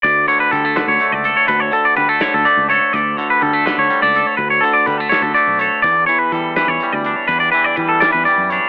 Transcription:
<<
  \new Staff \with { instrumentName = "Clean electric guitar" } { \time 6/8 \key e \dorian \tempo 4. = 83 d''8 cis''16 b'16 a'8 b'16 cis''8 d''8 cis''16 | b'16 cis''16 a'16 d''16 b'16 a'16 cis''16 a'16 d''8 cis''8 | d''8 cis''16 b'16 a'8 b'16 cis''8 d''8 cis''16 | b'16 cis''16 a'16 d''16 b'16 a'16 cis''16 a'16 d''8 cis''8 |
d''8 cis''16 b'16 a'8 b'16 cis''8 d''8 cis''16 | b'16 d''16 b'16 d''16 b'16 a'16 d''16 b'16 d''8 cis''8 | }
  \new Staff \with { instrumentName = "Clean electric guitar" } { \clef bass \time 6/8 \key e \dorian << { r4 g16 a8. a8 a'8 | r4 g16 a8. a8 a'8 | r4 g16 a8. g16 a16 a'8 | r4 g16 a8. a8 a'8 |
r4 g4 g8 d'8~ | d'4 g4 g8 d'8 | } \\ { d,8 d4 d4. | d,8 d4 d4. | d,8 d4 d4. | d,8 d4 d4. |
e,8 e4 e4. | e,8 e4 e4. | } >> }
  \new Staff \with { instrumentName = "Fingered electric bass" } { \clef bass \time 6/8 \key e \dorian d,8 r8 d8. d,16 r16 cis,8 r16 | d,8 r8 d8. d,16 r16 cis,8 r16 | d,8 r8 d8. d,16 r16 cis,8 r16 | d,8 r8 d8. d,16 r16 b,,8 r16 |
e,8 r8 e8. e,16 r16 d,8 r16 | e,8 r8 e8. e,16 r16 fis,8 r16 | }
  \new DrumStaff \with { instrumentName = "Drums" } \drummode { \time 6/8 <hh bd>8 hh8 <hh bd>8 <hh sn>8 hh8 hh8 | <hh bd>8 hh8 <hh bd>8 <hh sn>8 hh8 hh8 | <hh bd>8 hh8 <hh bd>8 <hh sn>8 hh8 hh8 | <hh bd>8 hh8 <hh bd>8 <hh sn>8 hh8 hh8 |
<hh bd>8 hh8 <hh bd>8 <hh sn>8 hh8 hh8 | <hh bd>8 hh8 <hh bd>8 <hh sn>8 hh8 hh8 | }
>>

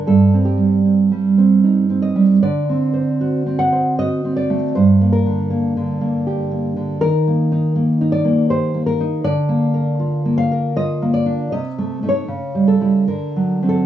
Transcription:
\new Staff \with { instrumentName = "Nylon-string guitar" } { \time 3/4 \key g \minor \tempo 4 = 78 << { a'8 g'4. r8 ees''8 | d''4. fis''8 ees''8 d''8 | c''8 bes'4. r4 | bes'4. d''8 c''8 bes'8 |
d''4. f''8 ees''8 d''8 | ees''8. cis''8. a'8 bes'8. a'16 | } \\ { \tuplet 3/2 { g,8 c'8 g8 c'8 g8 c'8 ees'8 c'8 g8 } | \tuplet 3/2 { d8 c'8 c''8 fis'8 c'8 c''8 fis'8 c'8 a8 } | \tuplet 3/2 { g,8 bes8 d8 bes8 d8 bes8 g'8 bes8 d8 } | \tuplet 3/2 { ees8 bes8 ees'8 bes8 ees'8 bes8 g'8 bes8 ees'8 } |
\tuplet 3/2 { d8 bes8 bes'8 f'8 bes8 bes'8 f'8 bes8 d'8 } | \tuplet 3/2 { c8 a8 <a ees'>8 cis8 g8 <g e'>8 d8 fis8 <fis c'>8 } | } >> }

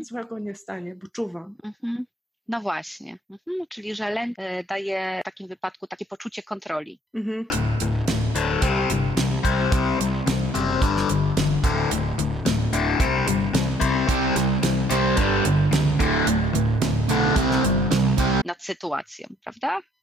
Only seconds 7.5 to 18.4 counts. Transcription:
<<
  \new Staff \with { instrumentName = "Overdriven electric guitar" } { \clef bass \time 4/4 \key c \lydian \tempo 4 = 110 <d, a,>8 <d, a,>8 <d, a,>8 <d, a, d>8 <c g c'>8 <c g>8 <c g>8 <c g c'>8 | <c g c'>8 <c g>8 <c g>8 <c g c'>8 <g, d g>8 <g, d>8 <g, d>8 <d, a, d>8 | <d, a,>8 <d, a,>8 <d, a,>8 <d, a, d>8 <c g c'>8 <c g>8 <c g>8 <c g c'>8 | <c g c'>8 <c g>8 <c g>8 <c g c'>8 <g, d g>8 <g, d>8 <g, d>8 <d, a, d>8 |
<d, a,>8 <d, a,>8 <d, a,>8 <d, a, d>8 <c g c'>8 <c g>8 <c g>8 <c g c'>8 | }
  \new Staff \with { instrumentName = "Overdriven electric guitar" } { \clef bass \time 4/4 \key c \lydian r1 | r1 | r1 | <c g c'>8 <c g>8 <c g>8 <c g c'>8 <g, d g>8 <g, d>8 <g, d>8 <d, a, d>8 |
<d, a,>8 <d, a,>8 <d, a,>8 <d, a, d>8 <c g c'>8 <c g>8 <c g>8 <c g c'>8 | }
  \new Staff \with { instrumentName = "Picked electric bass" } { \clef bass \time 4/4 \key c \lydian d,,8 d,,8 d,,8 d,,8 c,8 g,,8 c,8 c,8 | c,8 c,8 c,8 fis,,8 g,,8 g,,8 g,,8 d,,8 | d,,8 d,,8 d,,8 d,,8 c,8 g,,8 c,8 c,8 | c,8 c,8 c,8 c,8 g,,8 g,,8 cis,8 d,,8 |
d,,8 d,,8 d,,8 b,,8 c,8 g,,8 c,8 c,8 | }
  \new DrumStaff \with { instrumentName = "Drums" } \drummode { \time 4/4 hh8 hh8 <hh sn>8 hh8 <hh bd>8 hh8 <hh sn>8 <hh bd>8 | <hh bd>8 hh8 <hh sn>8 hh8 <hh bd>16 sn16 hh8 <hh sn>8 <hh bd>8 | hh8 hh8 <hh sn>8 hh8 <hh bd>8 hh8 <hh sn>8 <hh bd>8 | <hh bd>8 <hh sn>8 <hh sn>8 hh8 <hh bd>8 hh8 <hh sn>8 <hh bd>8 |
hh8 hh8 <hh sn>8 hh8 <hh bd>16 sn16 hh8 <hh sn>8 <hh bd>8 | }
>>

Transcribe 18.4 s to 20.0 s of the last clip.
nad sytuacją, prawda?